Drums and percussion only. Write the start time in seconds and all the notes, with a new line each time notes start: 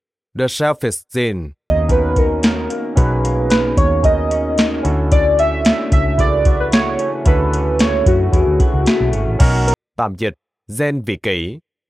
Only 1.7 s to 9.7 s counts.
1.89 kick, closed hi-hat
2.16 kick, closed hi-hat
2.43 snare, closed hi-hat
2.70 closed hi-hat
2.97 kick, closed hi-hat
3.25 closed hi-hat
3.50 snare, closed hi-hat
3.77 kick, closed hi-hat
4.04 kick, closed hi-hat
4.31 closed hi-hat
4.58 snare, closed hi-hat
4.85 closed hi-hat
5.12 kick, closed hi-hat
5.39 closed hi-hat
5.65 snare, closed hi-hat
5.92 kick, closed hi-hat
6.18 kick, closed hi-hat
6.45 kick, closed hi-hat
6.72 snare, closed hi-hat
6.99 closed hi-hat
7.26 kick, closed hi-hat
7.53 closed hi-hat
7.79 snare, closed hi-hat
8.06 kick, closed hi-hat
8.33 kick, closed hi-hat
8.60 kick, closed hi-hat
8.86 snare, closed hi-hat
9.13 closed hi-hat
9.40 kick, closed hi-hat, crash
9.68 closed hi-hat